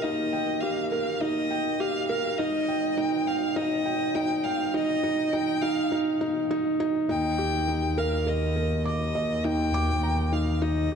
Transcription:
Already playing: double bass section D#2, felt piano D#4 G4 A#4 G5
0.03 felt piano D#4, violin D#5
0.33 felt piano G5
0.61 felt piano G4, violin F5
0.91 felt piano A#4, violin F5
1.21 felt piano D#4, violin D#5
1.51 felt piano G5
1.80 felt piano G4, violin F5
2.09 felt piano A#4, violin F5
2.38 double bass section G#1, felt piano D#4, violin D#5
2.68 felt piano G5
2.97 felt piano D#4, violin G5
3.27 violin F5, felt piano G5
3.56 felt piano D#4, violin D#5
3.86 felt piano G5
4.15 felt piano D#4, violin G5
4.44 violin F5, felt piano G5
4.74 felt piano D#4, violin D#5
5.03 felt piano D#4
5.33 felt piano D#4, violin G5
5.62 felt piano D#4, violin F5
5.92 felt piano D#4
6.21 felt piano D#4
6.51 felt piano D#4
6.80 felt piano D#4
7.09 double bass section D#2, felt piano D#4, violin G5
7.38 felt piano G4
7.68 felt piano D#4
7.98 felt piano A#4, violin F5
8.27 felt piano A#4, violin D#5
8.56 felt piano A#4
8.85 violin D#5, felt piano D6
9.15 felt piano D#5
9.45 felt piano D#4, violin G5
9.74 felt piano D6
10.03 felt piano A#5
10.32 felt piano D#4, violin F5
10.62 felt piano D#4, violin D#5
10.92 felt piano G4

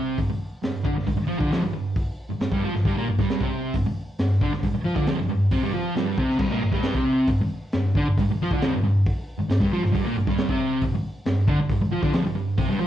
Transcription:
Already playing: distorted electric guitar C3 C4
0.18 distorted electric guitar G2, kick, open hi-hat
0.30 muted distorted electric guitar stroke
0.63 distorted electric guitar G2, snare, open hi-hat
0.84 distorted electric guitar D3 D4, kick
0.95 distorted electric guitar G2, snare
1.07 distorted electric guitar G2, kick, open hi-hat
1.18 muted distorted electric guitar stroke
1.28 distorted electric guitar F3 F4
1.39 distorted electric guitar D3 D4, kick
1.50 distorted electric guitar F2 F3, snare, open hi-hat
1.62 distorted electric guitar G2
1.73 distorted electric guitar G2
1.96 kick, open hi-hat
2.30 muted distorted electric guitar stroke
2.41 distorted electric guitar G2, snare, open hi-hat
2.52 distorted electric guitar G2 G3, kick
2.64 distorted electric guitar F3 F4
2.75 distorted electric guitar G2, snare
2.85 distorted electric guitar G2 G3, kick, open hi-hat
2.97 distorted electric guitar A#2 A#3
3.08 distorted electric guitar G2
3.19 distorted electric guitar G2 G3, kick, snare
3.30 snare, open hi-hat
3.40 distorted electric guitar C3 C4, kick
3.74 distorted electric guitar G2, kick, open hi-hat
3.86 muted distorted electric guitar stroke
4.19 distorted electric guitar G2, snare, open hi-hat
4.41 distorted electric guitar D3 D4, kick
4.53 distorted electric guitar G2, snare
4.63 distorted electric guitar G2, kick, open hi-hat
4.74 muted distorted electric guitar stroke
4.84 distorted electric guitar F3 F4
4.95 distorted electric guitar D3 D4, kick, snare
5.07 distorted electric guitar F2 F3, snare, open hi-hat
5.17 distorted electric guitar G2
5.29 distorted electric guitar G2
5.51 distorted electric guitar C3 C4, kick, open hi-hat
5.62 distorted electric guitar G2 G3
5.73 distorted electric guitar F3 F4
5.95 distorted electric guitar G2 G3, snare, open hi-hat
6.18 distorted electric guitar C3 C4, kick
6.30 snare
6.38 distorted electric guitar G2 G3, kick, crash
6.50 distorted electric guitar A#2 A#3
6.61 distorted electric guitar G2
6.72 distorted electric guitar G2 G3, kick, snare
6.83 snare, open hi-hat
6.95 distorted electric guitar C3 C4, kick
7.27 distorted electric guitar G2, kick, open hi-hat
7.41 muted distorted electric guitar stroke
7.72 distorted electric guitar G2, snare, open hi-hat
7.95 distorted electric guitar D3 D4, kick
8.07 distorted electric guitar G2
8.18 distorted electric guitar G2, kick, open hi-hat
8.30 muted distorted electric guitar stroke
8.42 distorted electric guitar F3 F4
8.51 distorted electric guitar D3 D4, kick
8.61 distorted electric guitar F2 F3, snare, open hi-hat
8.74 distorted electric guitar G2
8.84 distorted electric guitar G2
9.06 kick, open hi-hat
9.38 muted distorted electric guitar stroke
9.49 distorted electric guitar G2, snare, open hi-hat
9.60 distorted electric guitar G2 G3, kick
9.72 distorted electric guitar F3 F4
9.82 distorted electric guitar G2, snare
9.92 distorted electric guitar G2 G3, kick, open hi-hat
10.04 distorted electric guitar A#2 A#3
10.16 distorted electric guitar G2
10.27 distorted electric guitar G2 G3, kick, snare
10.38 snare, open hi-hat
10.49 distorted electric guitar C3 C4, kick
10.81 distorted electric guitar G2, kick, open hi-hat
10.94 muted distorted electric guitar stroke
11.26 distorted electric guitar G2, snare, open hi-hat
11.47 distorted electric guitar D3 D4, kick
11.59 distorted electric guitar G2
11.70 distorted electric guitar G2, kick, open hi-hat
11.81 muted distorted electric guitar stroke
11.92 distorted electric guitar F3 F4
12.03 distorted electric guitar D3 D4, kick, snare
12.12 distorted electric guitar F2 F3, snare, open hi-hat
12.24 distorted electric guitar G2
12.35 distorted electric guitar G2
12.58 distorted electric guitar C3 C4, kick, open hi-hat
12.69 distorted electric guitar G2 G3
12.79 distorted electric guitar F3 F4

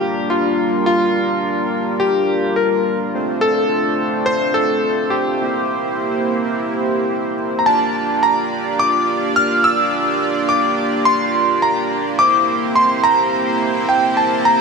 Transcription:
Already playing: supersaw synth G3 A#3 D4 F4 A#4, electric grand piano G4
0.30 electric grand piano F4
0.86 electric grand piano F4
2.00 electric grand piano G4
2.56 electric grand piano A#4
3.14 supersaw synth A3 C4 D4 C5
3.41 electric grand piano A4
4.26 electric grand piano C5
4.54 electric grand piano A4
5.10 electric grand piano G4
5.41 supersaw synth A#3 C4 E4 G4
7.59 electric grand piano A#5
7.66 supersaw synth A#3 D4 F4 G4 D5, electric grand piano A5
8.23 electric grand piano A#5
8.79 electric grand piano D6
9.36 electric grand piano F6
9.64 electric grand piano E6
10.49 electric grand piano D6
11.05 electric grand piano C6
11.62 electric grand piano A#5
12.19 supersaw synth C4 E4 C5, electric grand piano D6
12.76 electric grand piano C6
13.04 electric grand piano A#5
13.89 electric grand piano G5
14.17 electric grand piano A5
14.45 electric grand piano A#5

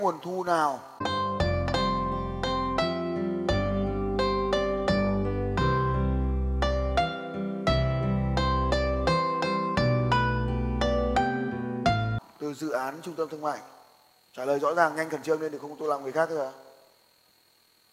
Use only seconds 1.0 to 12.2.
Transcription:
Already playing: steel-string acoustic guitar D3 D4 G4
1.05 steel-string acoustic guitar G2, five-string banjo C5
1.40 upright bass F1, steel-string acoustic guitar F2, five-string banjo D5
1.68 five-string banjo D5
1.74 steel-string acoustic guitar G3, five-string banjo C5
2.12 steel-string acoustic guitar G4
2.43 steel-string acoustic guitar C4, five-string banjo C5
2.78 steel-string acoustic guitar F3, five-string banjo E5
3.16 steel-string acoustic guitar G3
3.49 upright bass G1, steel-string acoustic guitar G2 D3 G3 C4, five-string banjo D5
3.53 steel-string acoustic guitar G4
3.86 steel-string acoustic guitar G3
4.19 steel-string acoustic guitar G4, five-string banjo C5
4.53 steel-string acoustic guitar C4, five-string banjo D5
4.88 upright bass G1, steel-string acoustic guitar G2, five-string banjo D5
5.25 steel-string acoustic guitar B3
5.57 upright bass C2, steel-string acoustic guitar C3 E3 G3 C4, five-string banjo C5
5.62 steel-string acoustic guitar E4
5.94 steel-string acoustic guitar G3
6.62 steel-string acoustic guitar C4, five-string banjo D5
6.97 steel-string acoustic guitar E3, five-string banjo F5
7.34 steel-string acoustic guitar G3
7.67 upright bass C2, steel-string acoustic guitar C3 E3 G3 C4 E4, five-string banjo E5
8.03 steel-string acoustic guitar G3
8.37 steel-string acoustic guitar E4, five-string banjo C5
8.72 steel-string acoustic guitar C4, five-string banjo D5
9.07 steel-string acoustic guitar E3, five-string banjo C5
9.42 steel-string acoustic guitar G3, five-string banjo C5
9.77 upright bass B1, steel-string acoustic guitar B2, five-string banjo D5
10.12 steel-string acoustic guitar A3, five-string banjo B4
10.48 steel-string acoustic guitar G4
10.81 steel-string acoustic guitar B3, five-string banjo D5
11.16 steel-string acoustic guitar C3, five-string banjo G5
11.51 steel-string acoustic guitar B2
11.86 upright bass A1, steel-string acoustic guitar A2, five-string banjo F5

